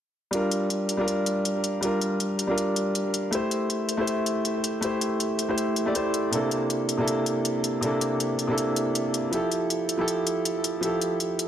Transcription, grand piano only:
0.31 0.96 G3 medium
0.31 0.97 D4 medium
0.31 0.97 F4 medium
0.31 0.98 A#4 medium
0.97 1.79 G3 medium
0.97 1.80 D4 medium
0.97 1.81 F4 medium
1.01 1.82 A#4 medium
1.81 2.46 G3 medium
1.81 2.46 D4 medium
1.81 2.47 F4 medium
1.81 2.48 A#4 medium
2.47 3.30 G3 medium
2.47 3.30 D4 medium
2.47 3.31 F4 medium
2.51 3.32 A#4 medium
3.31 3.96 A3 medium
3.31 3.96 E4 medium
3.31 3.97 G4 medium
3.35 3.98 C5 medium
3.97 4.79 A3 medium
3.97 4.80 E4 medium
3.97 4.81 G4 medium
3.97 4.82 C5 medium
4.81 5.46 A3 medium
4.81 5.47 E4 medium
4.81 5.47 G4 medium
4.81 5.48 C5 medium
5.48 5.84 A3 medium
5.48 5.85 E4 medium
5.48 5.85 G4 medium
5.48 5.85 C5 medium
5.86 5.93 A3 medium
5.86 5.93 E4 medium
5.86 5.93 G4 medium
5.86 5.94 D5 medium
5.94 6.30 A3 medium
5.94 6.31 E4 medium
5.94 6.31 G4 medium
5.94 6.31 C5 medium
6.31 6.96 C3 medium
6.31 6.96 A#3 medium
6.31 6.97 D4 medium
6.31 6.97 E4 medium
6.35 6.98 A4 medium
6.97 7.79 C3 medium
6.97 7.80 A#3 medium
6.97 7.81 D4 medium
6.97 7.81 E4 medium
7.01 7.82 A4 medium
7.81 8.46 C3 medium
7.81 8.46 A#3 medium
7.81 8.47 D4 medium
7.81 8.47 E4 medium
7.85 8.48 A4 medium
8.47 9.30 C3 medium
8.47 9.30 A#3 medium
8.47 9.31 D4 medium
8.47 9.31 E4 medium
8.47 9.32 A4 medium
9.31 9.96 F3 medium
9.31 9.97 E4 medium
9.31 9.97 G4 medium
9.31 9.98 A4 medium
9.97 10.79 F3 medium
9.97 10.80 E4 medium
9.97 10.81 G4 medium
9.97 10.82 A4 medium
10.81 11.46 F3 medium
10.81 11.46 E4 medium
10.81 11.47 G4 medium
10.81 11.48 A4 medium

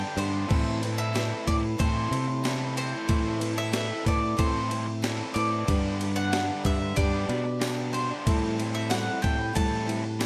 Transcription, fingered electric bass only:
0.17 0.44 G2 loud
0.50 1.31 A2 medium
1.48 1.75 A2 loud
1.80 2.07 A2 medium
2.11 2.93 C3 medium
3.09 3.90 A2 loud
4.06 4.33 A2 loud
4.39 5.20 A2 medium
5.36 5.63 A2 loud
5.68 6.50 G2 loud
6.65 6.92 G2 loud
6.98 7.25 G2 medium
7.29 8.11 B2 medium
8.27 9.08 A2 loud
9.24 9.51 A2 loud
9.56 10.26 A2 medium

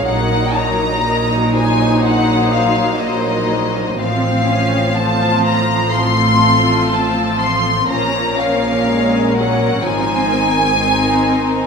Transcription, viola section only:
0.06 1.05 F#3 medium
0.06 1.04 D#4 medium
1.06 3.95 F#3 medium
1.06 2.98 D#4 medium
3.01 3.99 A#3 medium
3.99 6.87 F3 medium
3.99 4.47 C4 medium
4.47 4.96 C#4 medium
4.95 5.92 C4 medium
5.94 7.85 C4 medium
6.92 7.87 F3 medium
7.90 8.87 F3 medium
7.90 8.87 C#4 medium
8.89 9.37 G#3 medium
8.89 9.82 C#4 medium
9.37 9.84 F#3 medium
9.83 10.30 F3 medium
9.83 10.75 C4 medium
10.30 10.75 D#3 medium
10.76 11.67 D#3 medium
10.76 11.67 C4 medium

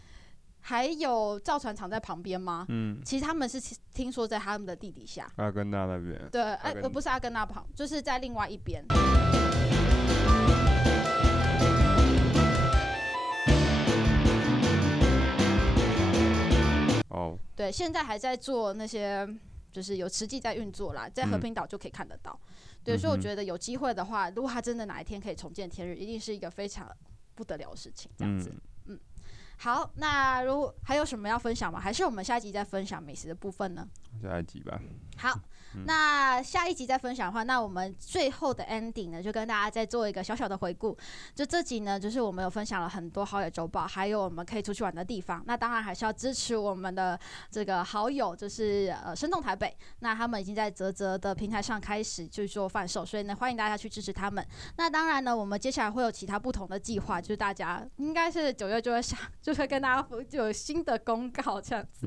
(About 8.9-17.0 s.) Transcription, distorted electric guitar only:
8.94 9.14 C3 medium
8.94 9.14 G3 loud
8.94 9.15 C4 loud
9.14 9.23 E2 medium
9.14 9.22 B2 loud
9.23 9.34 E2 medium
9.23 9.33 B2 medium
9.34 9.43 D3 loud
9.34 9.43 A3 loud
9.45 muted distorted electric guitar stroke medium
9.53 9.61 E2 medium
9.53 9.63 B2 medium
9.62 muted distorted electric guitar stroke medium
9.71 9.90 G2 loud
9.71 9.89 D3 medium
9.71 9.89 G3 loud
9.89 10.08 B2 medium
9.89 10.09 F#3 loud
9.89 10.09 B3 medium
10.08 10.27 G2 medium
10.08 10.26 D3 medium
10.08 10.27 G3 loud
10.26 10.46 A2 medium
10.26 10.46 E3 medium
10.26 10.47 A3 medium
10.46 10.65 E2 loud
10.46 10.65 B2 loud
10.46 10.66 E3 loud
10.67 10.75 C3 loud
10.67 10.76 G3 loud
10.75 10.85 E2 medium
10.75 10.85 B2 medium
10.85 10.94 D3 medium
10.85 10.95 A3 loud
10.93 muted distorted electric guitar stroke medium
11.20 11.48 E2 loud
11.20 11.49 B2 loud
11.20 11.50 E3 loud
11.50 11.58 E2 medium
11.50 11.59 B2 medium
11.59 11.68 E2 medium
11.59 11.68 B2 medium
11.69 11.79 E2 medium
11.69 11.79 B2 medium
11.79 11.98 G2 medium
11.79 11.96 D3 medium
11.79 11.97 G3 loud
11.97 12.15 C3 loud
11.97 12.17 G3 loud
11.97 12.17 C4 loud
12.15 12.24 E2 medium
12.15 12.24 B2 loud
12.25 12.36 E2 medium
12.25 12.33 B2 medium
12.34 12.44 D3 medium
12.34 12.45 A3 loud
12.43 muted distorted electric guitar stroke medium
12.51 12.62 E2 medium
12.51 12.63 B2 medium
12.63 muted distorted electric guitar stroke medium
13.47 13.64 D3 loud
13.47 13.65 A3 medium
13.47 13.66 D4 loud
13.65 13.83 D3 medium
13.65 13.82 A3 medium
13.65 13.83 D4 medium
13.83 14.03 D3 medium
13.83 14.04 A3 loud
13.83 14.04 D4 medium
14.04 14.23 D3 medium
14.04 14.23 A3 medium
14.04 14.24 D4 medium
14.24 14.43 D3 medium
14.24 14.43 A3 medium
14.24 14.44 D4 medium
14.44 14.60 D3 medium
14.44 14.60 A3 medium
14.44 14.61 D4 medium
14.61 14.81 D3 medium
14.61 14.82 A3 loud
14.61 14.82 D4 loud
14.82 14.99 D3 medium
14.82 15.00 A3 medium
14.82 15.00 D4 loud
15.00 15.18 C3 loud
15.00 15.19 G3 loud
15.00 15.19 C4 medium
15.20 15.37 C3 medium
15.20 15.37 G3 medium
15.20 15.38 C4 loud
15.38 15.56 C3 medium
15.38 15.57 G3 medium
15.38 15.58 C4 medium
15.58 15.75 C3 loud
15.58 15.76 G3 loud
15.58 15.76 C4 loud
15.77 15.94 A2 loud
15.77 15.96 E3 medium
15.77 15.96 A3 loud
15.96 16.13 A2 medium
15.96 16.14 E3 medium
15.96 16.14 A3 medium
16.14 16.33 A2 medium
16.14 16.32 E3 loud
16.14 16.34 A3 medium
16.34 16.51 A2 medium
16.34 16.51 E3 medium
16.34 16.52 A3 loud
16.52 16.70 D3 loud
16.52 16.71 A3 loud
16.52 16.72 D4 loud
16.71 16.88 D3 medium
16.71 16.89 A3 medium
16.71 16.90 D4 medium
16.90 17.02 D3 medium
16.90 17.02 A3 medium
16.90 17.02 D4 loud

